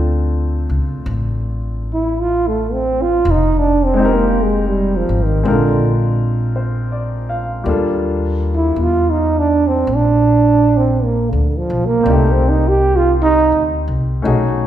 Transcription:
Already playing: D2 A3 C4 D4 F4 A4
0.69 C#2
1.06 A1
1.93 E4
2.21 F4
2.47 A3
2.72 C4
3.02 F4
3.25 F1
3.31 D#4
3.58 D4
3.85 C4
3.94 G#3 C4
3.99 D#4 G4
4.05 A#4
4.15 A#3
4.44 G#3
4.68 G3
4.96 F3
5.09 G#1
5.25 D#3
5.43 A#1 G#3 C4 D4 F4
5.48 D3 A#4
6.56 C5
6.92 D5
7.29 F5
7.64 D#2 G3 A#3 D4 F4
7.69 A4
8.54 E4
8.76 E2
8.82 F4
9.10 D#4
9.39 D4
9.67 C4
9.87 A#1
9.96 D4
10.77 C4
11.04 A#3
11.31 D2 D3
11.57 F3
11.70 B1
11.86 A#3
12.00 A#3 C4
12.05 C2 D#4 D5
12.11 A3 G4
12.31 C4
12.49 D#4
12.68 G4
12.96 F4
13.22 D#4
13.52 D2
13.88 C2
14.22 B1 A3 C#4 D#4 F#4
14.27 G#4

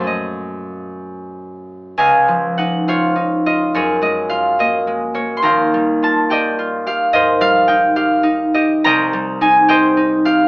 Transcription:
Already playing: F#2 F#3 D#4 C#5
0.00 A3 C#4
0.07 D#5
1.97 C#2 D#5 F5 G#5
2.28 F3
2.58 D#4 F#5
2.88 F4 C5 C#5 F5
3.16 D#4
3.46 F4 D#5
3.74 F#2 G#4 A#4 C#5
4.02 G#3 D#5
4.29 F4 F5
4.59 A#3 D#5
4.87 G#3
5.14 A#3 C#5
5.37 C6
5.42 D#2 F5 G5 A#5
5.74 G3
6.03 F4 A5
6.30 G4 D5 D#5 G5
6.59 F4
6.86 G4 F5
7.13 G#2 A#4 C5 D#5
7.41 G3 F5
7.68 D#4 G5
7.96 G4 F5
8.23 D#4
8.54 G4 D#5
8.84 C2 D#5 G5 A#5
9.13 G3
9.41 D#4 G#5
9.68 G4 C5 D#5 G5
9.97 D#4
10.25 G4 F5

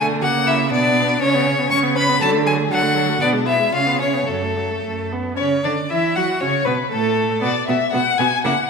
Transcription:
Already playing: D3 A3
0.21 C#3 A#3 F#4 F#5
0.46 E4 E5
0.70 B2 B3 D4 D5
1.20 C#3 C#4 C#5
1.35 B3
1.47 C#4
1.58 B3
1.70 C#3 C#4 C#5 C#6
1.83 B3
1.95 C#4 B4 B5
2.09 B3
2.21 D3 F#3 A4 A5
2.33 A3
2.46 F#3 G#4 G#5
2.59 A3
2.70 D3 F#3 F#4 F#5
2.83 A3
2.95 F#3
3.09 A3
3.21 B2 B3 D4 D5
3.33 G#3
3.46 B3 E4 E5
3.59 G#3
3.72 C#3 C#4 F4 F5
3.86 B3
3.98 C#4 C#5
4.13 B3
4.26 F#2 F#3 A3 A4
4.42 A3
4.57 F#3
4.71 A3
4.83 F#2 A3
5.12 B3
5.37 C#3 C#4 C#5
5.64 D3 D4 D5
5.90 E3 E4 E5
6.15 F#3 F#4 F#5
6.41 C#3 C#4 C#5
6.65 B2 B3 B4
6.91 A2 A3 A4
7.41 B2 B3 F#4 D5
7.68 B2 B3 F#4 E5
7.93 B2 B3 F#4 F#5
8.18 B2 B3 F#4 G#5
8.44 C#3 A#3 E4 F#5

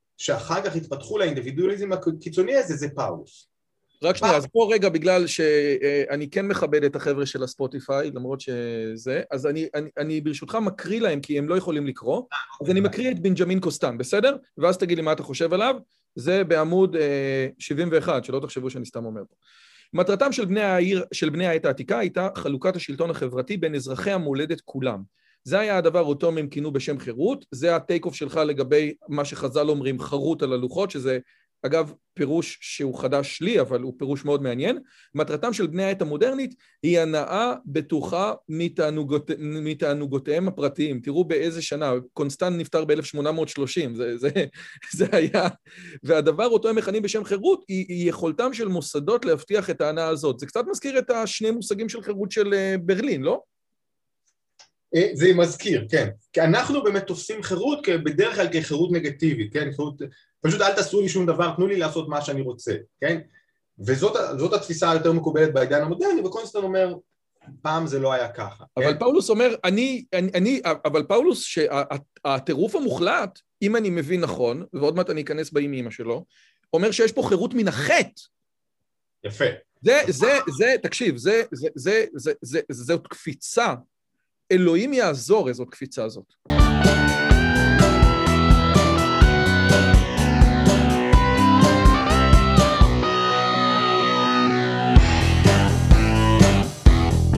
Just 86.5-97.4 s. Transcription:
Already playing: D2 D3 A3
86.58 D4 D5, kick, closed hi-hat
86.63 A3
86.82 D3 F#5, snare, closed hi-hat
86.86 A3 D4
87.07 closed hi-hat
87.31 E2 B2 E3 G5, kick, closed hi-hat
87.55 B1 B2 E3, closed hi-hat
87.78 E2 B2 E3 E5, snare, closed hi-hat
88.02 B2 E3, kick, closed hi-hat
88.26 E2 B2 E3 E5, closed hi-hat
88.50 B2 E3, kick, closed hi-hat
88.73 E2 B2 E3 D5, snare, closed hi-hat
88.97 E5, closed hi-hat
89.21 D2 B2 F#3 B3 F#5, kick, closed hi-hat
89.46 F#2 F#3 B3, closed hi-hat
89.69 B2 F#3 B3, snare, closed hi-hat
89.94 F#3 B3, kick, closed hi-hat
90.17 D2 B2 F#3 B3, closed hi-hat
90.41 F#3 B3, kick, closed hi-hat
90.65 B2 F#3 B3, snare, closed hi-hat
90.90 closed hi-hat
91.13 C2 C3 G3 C4 B4, kick, closed hi-hat
91.37 G2 G3 C4, closed hi-hat
91.59 C3 G3 C5, snare, closed hi-hat
91.64 C4
91.85 G3 C4, kick, closed hi-hat
91.94 D5
92.07 C2 C3 E5, closed hi-hat
92.11 G3 C4
92.33 G3 C4, kick, closed hi-hat
92.56 C3 G3 C4 D5, snare, closed hi-hat
92.80 B1 B2 F#3 B3, kick, closed hi-hat
93.03 B2 D#5
93.07 F#3 B3
93.29 F#3 B3
93.53 B2 F#3 B3
93.76 F#3 B3
94.00 B2 F#3 B3
94.24 F#3 B3
94.47 B2 F#3 B3
94.96 E1 E2, kick, crash
95.20 E1 E2, open hi-hat
95.44 G1 G2, snare, open hi-hat
95.68 E1 E2, open hi-hat
95.91 A1 A2, kick, open hi-hat
96.15 open hi-hat
96.39 G1 G2, snare, open hi-hat
96.63 muted distorted electric guitar stroke, muted picked electric bass stroke, open hi-hat
96.86 E1 E2, kick, open hi-hat
97.10 E1 E2, open hi-hat
97.33 D2

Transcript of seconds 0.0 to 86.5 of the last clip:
שאחר כך התפתחו לאינדיבידואליזם הקיצוני הזה זה פאולוס. רק שנייה, אז פה רגע, בגלל שאני כן מכבד את החבר'ה של הספוטיפיי, למרות שזה, אז אני, אני, אני ברשותך מקריא להם, כי הם לא יכולים לקרוא, אז אני מקריא את בנג'מין קוסטן, בסדר? ואז תגיד לי מה אתה חושב עליו. זה בעמוד 71, שלא תחשבו שאני סתם אומר פה. מטרתם של בני העיר, של בני העת העתיקה הייתה חלוקת השלטון החברתי בין אזרחי המולדת כולם. זה היה הדבר אותו הם כינו בשם חירות, זה ה take off שלך לגבי מה שחז"ל אומרים חרות על הלוחות, שזה אגב פירוש שהוא חדש לי, אבל הוא פירוש מאוד מעניין. מטרתם של בני העת המודרנית היא הנאה בטוחה מתענוגות, מתענוגותיהם הפרטיים. תראו באיזה שנה, קונסטנט נפטר ב-1830, זה, זה, זה היה... והדבר אותו הם מכנים בשם חירות היא, היא יכולתם של מוסדות להבטיח את ההנאה הזאת. זה קצת מזכיר את השני מושגים של חירות של אה, ברלין, לא? אה, זה מזכיר, כן. כי אנחנו באמת תופסים חירות בדרך כלל כחירות נגטיבית, כן? חירות, פשוט אל תעשו לי שום דבר, תנו לי לעשות מה שאני רוצה, כן? וזאת התפיסה היותר מקובלת בעידן המודרני, וקונסטנט אומר, פעם זה לא היה ככה. אבל כן? פאולוס אומר, אני, אני, אני, אבל פאולוס, שהטירוף המוחלט, אם אני מבין נכון, ועוד מעט אני אכנס באימא שלו, אומר שיש פה חירות מן החטא. יפה. זה, זה, זה, תקשיב, זה, זה, זה, זה, זה, זאת קפיצה אלוהים יעזור איזאת קפיצה הזאת.